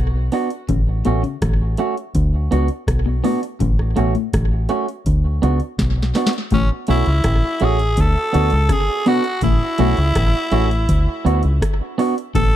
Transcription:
Already playing: fingered electric bass B1
0.32 clean electric guitar B3 D4 F#4, open hi-hat
0.50 closed hi-hat
0.69 fingered electric bass A1, clean electric guitar C#3, kick, closed hi-hat
1.05 fingered electric bass A1, clean electric guitar B2 A3 C#4 F#4, closed hi-hat
1.23 clean electric guitar C#3, closed hi-hat
1.42 fingered electric bass A1, kick, cross-stick, closed hi-hat
1.77 clean electric guitar A3 C#4 F#4, closed hi-hat
1.97 closed hi-hat
2.15 fingered electric bass D2, kick, closed hi-hat
2.51 fingered electric bass C#2, clean electric guitar B3 D4 F#4, closed hi-hat
2.68 closed hi-hat
2.87 fingered electric bass B1, kick, cross-stick, closed hi-hat
3.06 clean electric guitar B2
3.24 clean electric guitar A2 B3 D4 F#4, open hi-hat
3.43 muted clean electric guitar stroke, closed hi-hat
3.60 fingered electric bass A1, clean electric guitar C#3, kick, closed hi-hat
3.79 cross-stick
3.96 fingered electric bass A1, clean electric guitar B2 A3 C#4 F#4, closed hi-hat
4.15 clean electric guitar A2, closed hi-hat
4.33 fingered electric bass A1, kick, cross-stick, closed hi-hat
4.69 clean electric guitar A3 C#4 F#4, closed hi-hat
4.89 closed hi-hat
5.06 fingered electric bass D2, kick, closed hi-hat
5.42 fingered electric bass C#2, clean electric guitar B3 D4 F#4, closed hi-hat
5.60 closed hi-hat
5.78 fingered electric bass B1, kick, snare, closed hi-hat
6.03 snare
6.15 clean electric guitar B3 D4 F#4, snare, open hi-hat
6.27 snare
6.33 closed hi-hat
6.50 fingered electric bass A1, clean electric guitar A2, tenor saxophone C#4, kick, closed hi-hat
6.87 fingered electric bass B1, clean electric guitar B2 A3 C#4 F#4, tenor saxophone E4, closed hi-hat
7.06 fingered electric bass C#2, closed hi-hat
7.24 fingered electric bass A1, kick, cross-stick, closed hi-hat
7.60 fingered electric bass A1, clean electric guitar A3 C#4 F#4, closed hi-hat
7.64 tenor saxophone G#4
7.79 closed hi-hat
7.97 fingered electric bass D2, tenor saxophone A4, kick, closed hi-hat
8.33 fingered electric bass D2, clean electric guitar B3 D4 F#4, closed hi-hat
8.50 fingered electric bass C#2, closed hi-hat
8.69 clean electric guitar C#3, tenor saxophone G#4, kick, cross-stick, closed hi-hat
9.06 clean electric guitar B2 B3 D4 F#4, tenor saxophone F#4, open hi-hat
9.24 closed hi-hat
9.41 fingered electric bass A1, clean electric guitar A2, tenor saxophone E4, kick, closed hi-hat
9.78 fingered electric bass B1, clean electric guitar A2 A3 C#4 F#4, closed hi-hat
9.97 fingered electric bass C#2, closed hi-hat
10.15 fingered electric bass A1, kick, cross-stick, closed hi-hat
10.52 fingered electric bass A1, clean electric guitar A3 C#4 F#4, closed hi-hat
10.71 closed hi-hat
10.89 fingered electric bass D2, kick, closed hi-hat
11.25 fingered electric bass D2, clean electric guitar B3 D4 F#4, closed hi-hat
11.43 fingered electric bass C#2, closed hi-hat
11.61 kick, cross-stick, closed hi-hat
11.98 clean electric guitar B3 D4 F#4, open hi-hat
12.18 closed hi-hat
12.35 fingered electric bass A1, clean electric guitar A2, tenor saxophone A4, kick, closed hi-hat

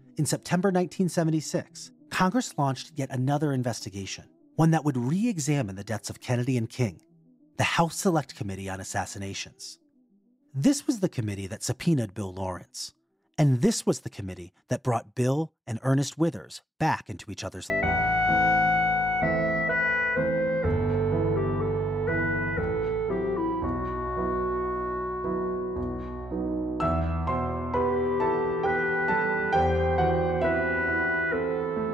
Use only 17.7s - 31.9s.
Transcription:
Already playing: grand piano G3 B3 D4, clarinet E5
17.83 grand piano A1, clarinet F#5
18.27 grand piano E3 A3 C4
19.22 grand piano E3 A3 C4, clarinet E5
19.69 clarinet B4
20.16 grand piano E3 A3 C4, clarinet C5
20.64 grand piano G1, clarinet A4
21.12 grand piano E3 B3 E4
21.36 clarinet G4
21.61 clarinet A4
22.08 grand piano E3 B3 E4, clarinet B4
22.57 grand piano A1, clarinet A4
23.08 grand piano F#3 C4 E4, clarinet G4
23.37 clarinet E4
23.62 grand piano B1, clarinet F#4
24.16 grand piano F#3 B3 E4
25.24 grand piano F#3 B3 E4
25.76 grand piano B1
26.31 grand piano F#3 B3 D#4
26.80 grand piano E2 E5 E6
27.27 grand piano B2 C5 C6
27.74 grand piano B3 B4 B5, clarinet G4
28.20 grand piano E4 A4 A5
28.63 grand piano B3 G4 G5, clarinet B4
29.08 grand piano G3 A4 A5
29.53 grand piano E2 G4 G5, clarinet C5
29.98 grand piano E3 F#4 F#5
30.41 grand piano C4 E4 E5, clarinet B4
30.88 grand piano E4
31.32 grand piano C4, clarinet A4
31.76 grand piano A3

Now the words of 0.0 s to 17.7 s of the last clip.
in September 1976, Congress launched yet another investigation, one that would re examine the deaths of Kennedy and King, the House Select Committee on Assassinations. This was the committee that subpoenaed Bill Lawrence, and this was the committee that brought Bill and Ernest Withers back into each other's